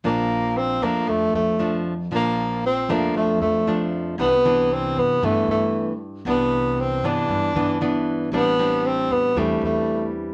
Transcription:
0.04 A#1 A#2 F3 A#3 D4
0.58 C4
0.82 F2 F3 A3 A#3 D4
1.07 F2 A3
1.33 F2 A3
1.59 F3 A3 D4
2.11 A#1 A#2 F3 D4
2.15 A#3
2.66 C4
2.88 F2 F3 A3 A#3 D4
3.14 F2 A3
3.40 F2 A3
3.67 F3 A3 D4
4.18 C2 C3 E3 B3 D4
4.45 E3 B3 D4
4.73 C4
4.96 G2 B3
5.22 G2 E3 A3 B3 D4
5.47 G2 A3
6.25 C2 C3 E3 B3 D4
6.30 B3
6.80 C4
7.02 G2 E3 B3 D4
7.06 D4
7.28 G2
7.54 G2 E3 B3 D4
7.81 E3 B3 D4
8.32 A1 A2 G3 B3 C4 D4
8.59 G3 C4 D4
8.87 C4
9.09 E2 B3
9.35 E2 E3 G3 A3 C4 D4
9.61 E2 A3

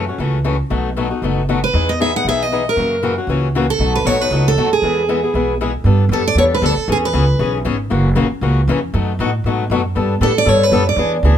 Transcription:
0.08 A3 C#4 F#4
0.18 C#2 C#3 E3 A3 C#4 F#4
0.44 C#3 E3 A3 C#4 F#4
0.70 B1 B2 F#3 A3 D#4 F#4
0.97 B2 F#3 A3 D#4 F#4
1.10 A3 D#4 F#4
1.22 F#1 B2 F#3 A3 D#4 F#4
1.49 B2 F#3 A3 D#4 F#4
1.64 B4
1.74 E2 E3 B3 D#4 G#4
1.89 D#5
2.00 E3 B3 D#4 G#4 E5
2.16 B3 D#4 G#4 F#5
2.25 B1 E3 B3 D#4 G#4
2.29 E5
2.42 D#5
2.52 E3 B3 D#4 G#4
2.69 A#4
2.76 F#2 C#3 E3 A#3 C#4 F#4
3.03 C#3 E3 A#3 C#4 F#4
3.18 A#3 C#4 F#4
3.27 C#2 C#3 E3 A#3 C#4 F#4
3.55 C#3 E3 A#3 C#4 F#4
3.70 A4
3.79 B1 B2 F#3 A3 D#4 F#4
3.95 B4
4.05 B1 B2 F#3 A3 D#4 F#4 C#5
4.21 A3 D#4 F#4 B4
4.30 C#2 B2 F#3 A3 D#4 F#4
4.48 A4
4.56 D#2 B2 F#3 A3 D#4 F#4
4.73 G#4
4.82 E2 E3 G#3 B3 E4 G#4
5.09 E3 G#3 B3 E4 G#4
5.24 B3 E4 G#4
5.34 B1 E3 G#3 B3 E4 G#4
5.61 E3 G#3 B3 E4 G#4
5.84 G2 G3 B3 D4 A4
6.09 F#2 G3 B3 D4 A4
6.13 A4
6.27 D5
6.35 E2 G3 B3 D4 A4 C#5
6.54 B4
6.62 D2 G3 B3 D4 A4
6.77 muted upright bass stroke
6.88 E2 E3 B3 C#4 G#4
6.92 G#4
7.05 B4
7.13 C#2 E3 B3 C#4 G#4
7.39 B1 E3 B3 C#4 G#4
7.65 G#1 E3 B3 C#4 G#4
7.90 F#1 C#3 E3 A#3 C#4 F#4
8.15 A#1 C#3 E3 A#3 C#4 F#4
8.30 muted upright bass stroke
8.41 C#2 C#3 E3 A#3 C#4 F#4
8.68 F2 C#3 E3 A#3 C#4 F#4
8.94 F#2 B2 F#3 A3 D#4 F#4
9.19 A2 B2 F#3 A3 D#4 F#4
9.44 G#2 B2 F#3 A3 D#4 F#4
9.70 F#2 B2 F#3 A3 D#4 F#4
9.95 G2 G3 B3 D4 A4
10.21 A2 G3 B3 D4 A4
10.38 D5
10.45 G2 G3 B3 D4 A4 C#5
10.63 B4
10.71 F#2 G3 B3 D4 A4
10.89 D5
10.96 E2 E3 B3 D4 G#4
11.23 D2 E3 B3 D4 G#4

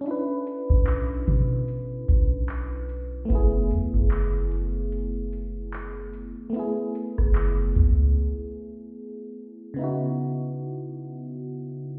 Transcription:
0.01 C#4 D4
0.06 E4, closed hi-hat
0.11 B4
0.47 closed hi-hat
0.70 B1, kick
0.86 clap, closed hi-hat
1.27 B2, kick, closed hi-hat
1.68 closed hi-hat
2.08 B1, kick, closed hi-hat
2.49 clap, closed hi-hat
2.89 closed hi-hat
3.25 A3 B3
3.30 F#1 E4, kick, closed hi-hat
3.35 G#4
3.71 F#2, closed hi-hat
3.94 F#1, kick
4.11 clap, closed hi-hat
4.51 closed hi-hat
4.92 closed hi-hat
5.33 closed hi-hat
5.73 clap, closed hi-hat
6.13 closed hi-hat
6.50 A3 B3
6.54 E4, closed hi-hat
6.59 G#4
6.95 closed hi-hat
7.18 F#1, kick, cross-stick
7.35 clap, closed hi-hat
7.76 C#2, kick, closed hi-hat
9.74 C#3 B3
9.79 D#4 E4
9.84 F#4

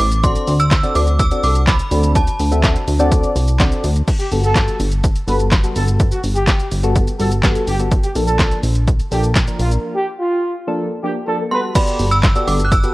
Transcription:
0.00 A1 D6, open hi-hat, shaker
0.12 closed hi-hat, shaker
0.23 C4 D4 F#4 A4 D5 C6, kick, closed hi-hat, shaker
0.36 closed hi-hat, shaker
0.48 D2, open hi-hat, shaker
0.60 E6, closed hi-hat, shaker
0.71 kick, snare, clap, closed hi-hat, shaker
0.83 C4 D4 F#4 A4 D5, closed hi-hat, shaker
0.96 D2 D6, open hi-hat, shaker
1.07 closed hi-hat, shaker
1.20 E6, kick, closed hi-hat, shaker
1.31 C4 D4 F#4 A4 D5, closed hi-hat, shaker
1.44 C2 D6, open hi-hat, shaker
1.55 closed hi-hat, shaker
1.67 B5, kick, snare, clap, closed hi-hat, shaker
1.80 closed hi-hat, shaker
1.91 D2 C4 D4 F#4 A4 D5, open hi-hat, shaker
2.04 closed hi-hat, shaker
2.16 A5, kick, closed hi-hat, shaker
2.28 closed hi-hat, shaker
2.40 D2, open hi-hat, shaker
2.51 C4 D4 F#4 A4 E5, closed hi-hat, shaker
2.63 kick, snare, clap, closed hi-hat, shaker
2.76 closed hi-hat, shaker
2.88 D2, open hi-hat, shaker
2.99 C4 D4 F#4 A4 D5, closed hi-hat, shaker
3.12 kick, closed hi-hat, shaker
3.23 closed hi-hat, shaker
3.36 C2, open hi-hat, shaker
3.47 closed hi-hat, shaker
3.59 C4 D4 F#4 A4 D5, kick, snare, clap, closed hi-hat, shaker
3.72 closed hi-hat, shaker
3.84 D2, open hi-hat, shaker
3.96 closed hi-hat, shaker
4.08 kick, closed hi-hat, crash, shaker
4.20 G4, closed hi-hat, shaker
4.31 G1 G3 B3 F#4 A4, open hi-hat, shaker
4.43 A4, closed hi-hat, shaker
4.55 kick, snare, clap, closed hi-hat, shaker
4.68 closed hi-hat, shaker
4.80 G1, open hi-hat, shaker
4.91 closed hi-hat, shaker
5.04 kick, closed hi-hat, shaker
5.15 closed hi-hat, shaker
5.27 G1 G3 B3 F#4 A4 B4, open hi-hat, shaker
5.39 closed hi-hat, shaker
5.51 kick, snare, clap, closed hi-hat, shaker
5.63 G3 B3 F#4 A4, closed hi-hat, shaker
5.75 G1 A4, open hi-hat, shaker
5.87 closed hi-hat, shaker
6.00 kick, closed hi-hat, shaker
6.11 F#4, closed hi-hat, shaker
6.24 G1, open hi-hat, shaker
6.35 G4, closed hi-hat, shaker
6.47 kick, snare, clap, closed hi-hat, shaker
6.60 closed hi-hat, shaker
6.72 G1, open hi-hat, shaker
6.83 G3 B3 F#4 A4, closed hi-hat, shaker
6.96 kick, closed hi-hat, shaker
7.07 closed hi-hat, shaker
7.19 G1 G3 B3 F#4 A4, open hi-hat, shaker
7.31 closed hi-hat, shaker
7.43 G3 B3 F#4 A4, kick, snare, clap, closed hi-hat, shaker
7.55 closed hi-hat, shaker
7.67 G1 G4, open hi-hat, shaker
7.79 G3 B3 F#4 A4, closed hi-hat, shaker
7.92 kick, closed hi-hat, shaker
8.03 G4, closed hi-hat, shaker
8.15 A#1 F3 A#3 D4 A4, open hi-hat, shaker
8.28 A4, closed hi-hat, shaker
8.39 kick, snare, clap, closed hi-hat, shaker
8.52 closed hi-hat, shaker
8.63 A#1, open hi-hat, shaker
8.75 closed hi-hat, shaker
8.88 kick, closed hi-hat, shaker
8.99 closed hi-hat, shaker
9.11 A#1 F3 A#3 D4 G4 A4, open hi-hat, shaker
9.23 closed hi-hat, shaker
9.35 kick, snare, clap, closed hi-hat, shaker
9.47 F3 A#3 D4 A#4, closed hi-hat, shaker
9.59 A#1 F4, open hi-hat, shaker
9.72 closed hi-hat, shaker
9.95 G4
10.20 F4
10.67 F3 A#3 D4 A4
11.03 F3 A#3 D4 G4
11.27 F3 A#3 D4 A4
11.52 G3 B3 F#4 A4 B4 C6
11.75 B3 F#4 G4 A4 D5 B5, kick, closed hi-hat, crash, shaker
11.87 closed hi-hat, shaker
11.99 G1, open hi-hat, shaker
12.11 E6, closed hi-hat, shaker
12.23 kick, snare, clap, closed hi-hat, shaker
12.35 B3 F#4 G4 A4 D5, closed hi-hat, shaker
12.47 G1 D6, open hi-hat, shaker
12.59 closed hi-hat, shaker
12.65 F#6
12.72 E6, kick, closed hi-hat, shaker
12.83 B3 F#4 G4 A4 B4, closed hi-hat, shaker

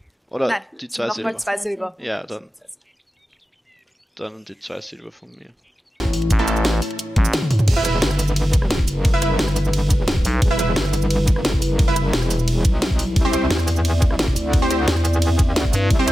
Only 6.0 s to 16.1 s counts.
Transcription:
Already playing: A1 A3 E4 C#5
6.05 kick
6.13 open hi-hat
6.22 closed hi-hat
6.31 A1, kick, closed hi-hat, shaker
6.39 A3 E4 A4, closed hi-hat
6.48 A3 E4 A4, cross-stick, closed hi-hat, shaker
6.56 shaker
6.65 snare, closed hi-hat, shaker
6.73 cross-stick
6.82 open hi-hat, shaker
6.91 closed hi-hat
6.99 closed hi-hat, shaker
7.16 A1, kick, closed hi-hat, high tom
7.25 shaker
7.33 snare, closed hi-hat, mid tom, shaker
7.42 mid tom
7.51 mid tom, open hi-hat
7.59 closed hi-hat, mid tom, shaker
7.68 E1 G3 E4 B4, kick, closed hi-hat, ride, crash
7.76 E4 B4 E5
7.85 E4 B4 E5, cross-stick, closed hi-hat, shaker
8.02 G1, snare, closed hi-hat, ride
8.11 cross-stick, shaker
8.19 open hi-hat, shaker
8.28 shaker
8.36 closed hi-hat, ride
8.53 kick, closed hi-hat, shaker
8.62 cross-stick
8.71 snare, closed hi-hat, ride
8.79 kick
8.88 F#1, open hi-hat, shaker
9.05 kick, closed hi-hat, ride
9.13 E4 B4 E5
9.22 E4 B4 E5, cross-stick, closed hi-hat, shaker
9.39 G1, snare, closed hi-hat, ride
9.48 cross-stick, shaker
9.56 open hi-hat, shaker
9.65 shaker
9.73 closed hi-hat, ride
9.91 kick, closed hi-hat, shaker
10.08 snare, closed hi-hat, ride
10.16 kick
10.25 B1, open hi-hat, shaker
10.42 E1, kick, closed hi-hat, ride
10.51 E4 B4 E5
10.59 E4 B4 E5, cross-stick, closed hi-hat, shaker
10.76 G1, snare, closed hi-hat, ride
10.85 cross-stick, shaker
10.93 open hi-hat, shaker
11.02 shaker
11.11 closed hi-hat, ride
11.28 kick, closed hi-hat, shaker
11.36 F#1, cross-stick
11.45 snare, closed hi-hat, ride
11.53 kick
11.62 F#1, open hi-hat, shaker
11.79 kick, closed hi-hat, ride
11.88 E4 B4 E5
11.96 cross-stick, closed hi-hat, shaker
12.13 E1, snare, closed hi-hat, ride
12.22 cross-stick, shaker
12.31 open hi-hat, shaker
12.39 shaker
12.48 closed hi-hat, ride
12.65 B1, kick, closed hi-hat, shaker
12.82 snare, closed hi-hat, ride
12.91 kick
12.99 open hi-hat, shaker
13.16 C2 C4 D5, kick, closed hi-hat, ride
13.25 C4 G4 C5
13.33 C4 G4 C5, cross-stick, closed hi-hat, shaker
13.50 E2, snare, closed hi-hat, ride
13.59 cross-stick, shaker
13.68 open hi-hat, shaker
13.76 shaker
13.85 closed hi-hat, ride
14.02 kick, closed hi-hat, shaker
14.11 cross-stick
14.19 snare, closed hi-hat, ride
14.28 kick
14.36 D2, open hi-hat, shaker
14.53 kick, closed hi-hat, ride
14.62 C4 G4 C5
14.71 C4 G4 C5, cross-stick, closed hi-hat, shaker
14.88 E2, snare, closed hi-hat, ride
14.96 cross-stick, shaker
15.05 open hi-hat, shaker
15.13 shaker
15.22 closed hi-hat, ride
15.39 kick, closed hi-hat, shaker
15.48 D#2
15.56 snare, closed hi-hat, ride
15.65 kick
15.73 G2, open hi-hat, shaker
15.90 C2, kick, closed hi-hat, ride
15.99 C4 G4 C5
16.08 C4 G4 C5, cross-stick, closed hi-hat, shaker

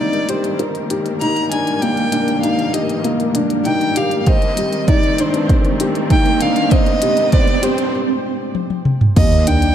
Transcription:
Already playing: D#3 G3 A#3 C4 D4 A#4, riser
0.00 D#4 D5
0.13 closed hi-hat
0.29 G4 C5, closed hi-hat
0.44 G2, closed hi-hat
0.59 A#4, closed hi-hat
0.75 closed hi-hat
0.90 D#2 G4, closed hi-hat
1.06 closed hi-hat
1.21 D#4 A#5, closed hi-hat
1.36 closed hi-hat
1.52 D4 G#5, closed hi-hat
1.67 closed hi-hat
1.82 A#3 G5, closed hi-hat
1.97 closed hi-hat
2.12 D4, closed hi-hat
2.27 D#2, closed hi-hat
2.43 D#4 F5, closed hi-hat
2.59 closed hi-hat
2.73 G4 D#5, closed hi-hat
2.89 G2, closed hi-hat
3.04 A#3, closed hi-hat
3.20 closed hi-hat
3.35 D4, closed hi-hat
3.50 closed hi-hat
3.65 D#4 G5, closed hi-hat
3.81 closed hi-hat
3.96 G4 F5, closed hi-hat
4.11 closed hi-hat
4.20 F5
4.26 D#2 D#3 C5 D#5, kick, closed hi-hat
4.42 closed hi-hat
4.46 C4
4.57 G4, closed hi-hat
4.73 closed hi-hat
4.88 D#4 D5, kick, closed hi-hat
5.03 closed hi-hat
5.18 D4 C5, closed hi-hat
5.34 G2, closed hi-hat
5.49 C5, kick, closed hi-hat
5.65 closed hi-hat
5.80 D#2 G4, closed hi-hat
5.95 closed hi-hat
6.10 D#4 G5, kick, closed hi-hat
6.26 closed hi-hat
6.41 D4 F5, closed hi-hat
6.56 closed hi-hat
6.71 C5 D#5, kick, closed hi-hat
6.86 closed hi-hat
7.02 G4, closed hi-hat
7.17 D#2, closed hi-hat
7.32 C5 D5, kick, closed hi-hat
7.47 closed hi-hat
7.63 G4 C5, closed hi-hat
7.78 G2, closed hi-hat
8.55 high tom
8.70 high tom
8.85 mid tom
9.01 mid tom
9.16 D#2 A#3 D#5, kick, closed hi-hat, crash, sub drop
9.32 closed hi-hat
9.42 A#3
9.47 D4 G5, closed hi-hat
9.62 closed hi-hat

